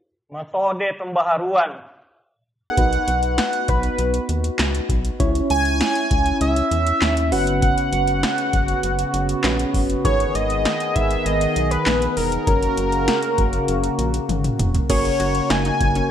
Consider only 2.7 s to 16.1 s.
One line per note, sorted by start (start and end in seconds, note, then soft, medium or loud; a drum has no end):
2.70 5.16 B3 medium
2.70 3.38 F#5 loud
2.77 2.99 B1 loud
2.77 5.16 D#4 medium
2.77 5.18 F#4 medium
2.77 5.16 F#4 medium
2.77 5.16 B4 medium
2.77 kick loud
2.77 closed hi-hat medium
2.93 closed hi-hat medium
3.08 3.40 B1 loud
3.08 closed hi-hat medium
3.23 closed hi-hat soft
3.38 3.70 F#5 loud
3.38 snare loud
3.38 closed hi-hat medium
3.53 closed hi-hat soft
3.68 3.90 B1 loud
3.68 4.29 B4 medium
3.68 kick loud
3.68 closed hi-hat medium
3.83 closed hi-hat soft
3.98 4.20 B1 loud
3.98 closed hi-hat medium
4.14 closed hi-hat medium
4.29 4.50 D#2 medium
4.29 closed hi-hat medium
4.44 closed hi-hat medium
4.59 4.81 C#2 medium
4.59 snare loud
4.59 clap loud
4.59 closed hi-hat medium
4.75 closed hi-hat medium
4.89 5.11 B1 medium
4.89 kick loud
4.89 closed hi-hat medium
5.05 closed hi-hat medium
5.20 5.41 C#2 loud
5.20 7.28 C#4 medium
5.20 7.30 C#4 medium
5.20 7.28 E4 medium
5.20 7.30 E4 medium
5.20 7.28 C#5 medium
5.20 kick loud
5.20 closed hi-hat medium
5.35 closed hi-hat medium
5.50 5.82 C#2 loud
5.50 6.37 G#5 loud
5.50 closed hi-hat medium
5.65 closed hi-hat soft
5.81 snare loud
5.81 closed hi-hat medium
5.95 closed hi-hat soft
6.11 6.32 C#2 medium
6.11 kick loud
6.11 closed hi-hat medium
6.26 closed hi-hat soft
6.41 6.62 C#2 loud
6.41 7.33 E5 loud
6.41 closed hi-hat medium
6.56 closed hi-hat medium
6.71 6.93 E2 medium
6.71 closed hi-hat medium
6.87 closed hi-hat medium
7.02 7.34 D#2 medium
7.02 snare loud
7.02 clap medium
7.02 closed hi-hat medium
7.17 closed hi-hat medium
7.32 7.74 F#1 loud
7.32 10.02 C#3 medium
7.32 12.43 B3 medium
7.32 9.40 C#4 medium
7.32 9.40 F#4 medium
7.32 10.02 F#4 medium
7.32 9.40 B4 medium
7.32 7.62 F#5 medium
7.32 open hi-hat medium
7.47 closed hi-hat medium
7.62 9.70 F#5 loud
7.62 kick loud
7.62 closed hi-hat medium
7.78 closed hi-hat medium
7.93 8.24 F#1 loud
7.93 closed hi-hat medium
8.07 closed hi-hat soft
8.23 snare loud
8.23 closed hi-hat medium
8.38 closed hi-hat soft
8.53 8.75 F#1 medium
8.53 kick loud
8.53 closed hi-hat medium
8.68 closed hi-hat medium
8.83 9.05 F#1 loud
8.83 closed hi-hat medium
8.99 closed hi-hat medium
9.14 9.35 F#1 medium
9.14 closed hi-hat medium
9.29 closed hi-hat medium
9.44 9.65 A#1 loud
9.44 10.05 C#4 medium
9.44 10.05 F#4 medium
9.44 10.04 B4 medium
9.44 snare loud
9.44 clap loud
9.44 closed hi-hat medium
9.59 closed hi-hat medium
9.74 9.95 F#1 loud
9.74 kick medium
9.74 open hi-hat medium
9.90 closed hi-hat medium
10.05 10.26 G#1 loud
10.05 12.45 D#3 medium
10.05 11.83 D#3 medium
10.05 12.45 G#4 medium
10.05 11.83 G#4 medium
10.05 11.83 B4 medium
10.05 10.37 C#5 loud
10.05 kick loud
10.05 closed hi-hat medium
10.20 closed hi-hat medium
10.35 10.67 G#1 loud
10.35 10.97 D#5 loud
10.35 closed hi-hat medium
10.50 closed hi-hat soft
10.65 snare loud
10.65 closed hi-hat medium
10.80 closed hi-hat soft
10.95 11.17 G#1 loud
10.95 11.27 E5 loud
10.95 kick loud
10.95 closed hi-hat medium
11.11 closed hi-hat medium
11.26 11.47 G#1 loud
11.26 11.72 D#5 loud
11.26 closed hi-hat medium
11.41 closed hi-hat medium
11.56 11.77 B1 medium
11.56 closed hi-hat medium
11.71 12.16 B4 loud
11.71 closed hi-hat medium
11.86 12.08 A#1 medium
11.86 12.47 B3 medium
11.86 12.47 D#4 medium
11.86 12.47 G#4 soft
11.86 snare loud
11.86 clap loud
11.86 closed hi-hat medium
12.02 closed hi-hat medium
12.17 12.38 E1 medium
12.17 14.25 A#4 loud
12.17 open hi-hat medium
12.32 closed hi-hat medium
12.47 12.68 F#1 loud
12.47 14.87 C#3 medium
12.47 14.87 A#3 medium
12.47 14.86 C#4 medium
12.47 14.87 F#4 medium
12.47 14.86 F#4 medium
12.47 14.86 A#4 medium
12.47 kick loud
12.47 closed hi-hat medium
12.63 closed hi-hat medium
12.77 13.09 F#1 loud
12.77 closed hi-hat medium
12.92 closed hi-hat soft
13.08 snare loud
13.08 closed hi-hat medium
13.23 closed hi-hat soft
13.38 13.59 F#1 loud
13.38 kick loud
13.38 closed hi-hat medium
13.53 closed hi-hat medium
13.68 13.90 F#1 loud
13.68 closed hi-hat medium
13.84 closed hi-hat medium
13.99 14.20 A#1 loud
13.99 closed hi-hat medium
14.14 closed hi-hat medium
14.29 14.50 G#1 medium
14.29 closed hi-hat medium
14.29 high tom medium
14.44 closed hi-hat medium
14.44 mid tom medium
14.59 14.81 E1 medium
14.59 closed hi-hat medium
14.59 mid tom medium
14.75 closed hi-hat medium
14.75 floor tom medium
14.90 15.11 F#1 loud
14.90 16.10 C#3 medium
14.90 16.10 A#3 medium
14.90 16.10 C#4 medium
14.90 16.10 F#4 medium
14.90 15.11 G#4 loud
14.90 16.10 A#4 medium
14.90 15.51 C#5 loud
14.90 kick loud
14.90 closed hi-hat medium
14.90 crash loud
15.05 closed hi-hat medium
15.20 15.41 F#1 loud
15.20 15.41 F#4 medium
15.20 closed hi-hat medium
15.35 closed hi-hat soft
15.50 15.71 F#1 loud
15.50 15.61 D#4 medium
15.50 16.10 G#5 loud
15.50 snare loud
15.50 closed hi-hat medium
15.65 15.87 D#4 medium
15.65 closed hi-hat soft
15.81 16.02 F#1 loud
15.81 kick loud
15.81 closed hi-hat medium
15.95 16.10 C#4 medium
15.95 closed hi-hat soft